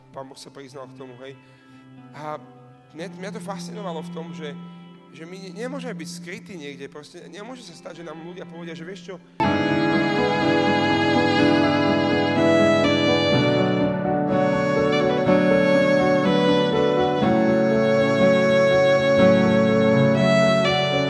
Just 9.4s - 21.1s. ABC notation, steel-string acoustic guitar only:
X:1
M:4/4
L:1/8
Q:1/4=62
K:Emix
V:1 name="Steel-string acoustic guitar"
[G,B,DE] [B,DE] [G,B,DE]2 [G,B,DE]2 [G,B,DE] [B,DE] | [B,,F,A,DF]2 [F,A,DF]2 [B,,F,A,DF]2 [F,A,DF] [A,DF] | [A,,F,A,CF]2 [F,A,CF]2 [A,,F,A,CF]2 [F,A,CF] [A,F] |]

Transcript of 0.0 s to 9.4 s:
pán boh sa priznal k tomu, hej. A mňa, mňa to fascinovalo v tom, že, že my nemôžeme byť skrytí niekde, proste nemôže sa stať, že nám ľudia povedia, že vieš čo,